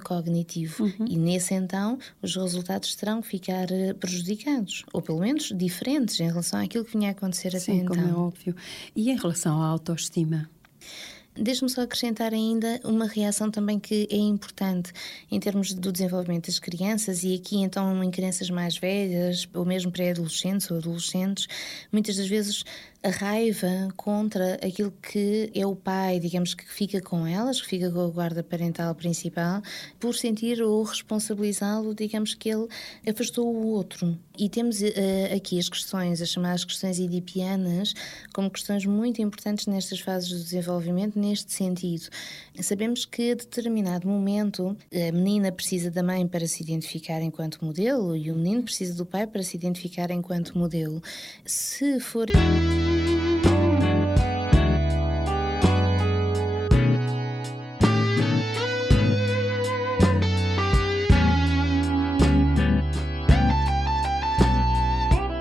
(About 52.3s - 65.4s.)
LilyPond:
<<
  \new Staff \with { instrumentName = "Lead electric guitar" } { \time 12/8 \key e \mixolydian \tempo 4. = 55 e'2 r1 | r4. g'8 a'8 b'2~ b'16 a'8 g'8. | cis'2 r4 g''16 a''16 g''16 a''16 g''16 a''16 a''4 r8 | }
  \new Staff \with { instrumentName = "Clean electric guitar" } { \time 12/8 \key e \mixolydian r4. d'4 b8 e'4 g'8 b'8 gis'4~ | gis'4~ gis'16 r1 r8. | r1 r4. g'16 e'16 | }
  \new Staff \with { instrumentName = "Tonewheel organ" } { \time 12/8 \key e \mixolydian <gis b d' fis''>1. | <b cis' dis' fis''>1. | <d f' gis' c''>8 <b cis' e' g'>1~ <b cis' e' g'>4. | }
  \new Staff \with { instrumentName = "Clean electric guitar" } { \time 12/8 \key e \mixolydian <e gis d' fis'>8 r4 <gis d' fis'>8 <e gis d' fis'>8 r8 <e gis d' fis'>8 r4 <gis d' fis'>8 r4 | <b, dis a cis'>8 r4 <dis a cis'>8 <b, dis a cis'>8 r8 <b, dis a cis'>8 r4 <dis a cis'>8 r4 | <a, g b cis'>8 r4 <g b cis'>8 <a, g b cis'>8 r8 <a, g b cis'>8 r4 <g b cis'>8 r4 | }
  \new Staff \with { instrumentName = "Fingered electric bass" } { \clef bass \time 12/8 \key e \mixolydian e,4. fis,4. d,4. fis,4. | b,4. a,4. gis,4. fis,4. | e,4. d,4. cis,4. b,,4. | }
  \new DrumStaff \with { instrumentName = "Drums" } \drummode { \time 12/8 <hh bd>8 hh8 hh8 <hh sn>8 hh8 <hh bd sn>8 <hh bd>8 hh8 hh8 <hh sn>8 hh8 hh8 | <hh bd>8 hh8 hh8 <hh sn>8 hh8 hh8 <hh bd>8 hh8 hh8 <hh sn>8 hh8 <hh bd>8 | <hh bd>8 hh8 hh8 <hh sn>8 hh8 <hh sn>8 <hh bd>8 hh8 hh8 <hh sn>8 hh8 <hh bd>8 | }
>>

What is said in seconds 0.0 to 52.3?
cognitivo. Uhum. E nesse então, os resultados terão que ficar eh, prejudicados, ou pelo menos diferentes em relação àquilo que vinha a acontecer Sim, até então. Sim, como é óbvio. E em relação à autoestima? Deixe-me só acrescentar ainda uma reação também que é importante em termos do desenvolvimento das crianças, e aqui então em crianças mais velhas, ou mesmo pré-adolescentes ou adolescentes, muitas das vezes a raiva contra aquilo que é o pai, digamos que fica com elas, que fica com a guarda parental principal, por sentir ou responsabilizá-lo, digamos que ele afastou o outro. E temos uh, aqui as questões, as chamadas questões edipianas, como questões muito importantes nestas fases do desenvolvimento, neste sentido. Sabemos que a determinado momento a menina precisa da mãe para se identificar enquanto modelo e o menino precisa do pai para se identificar enquanto modelo. Se for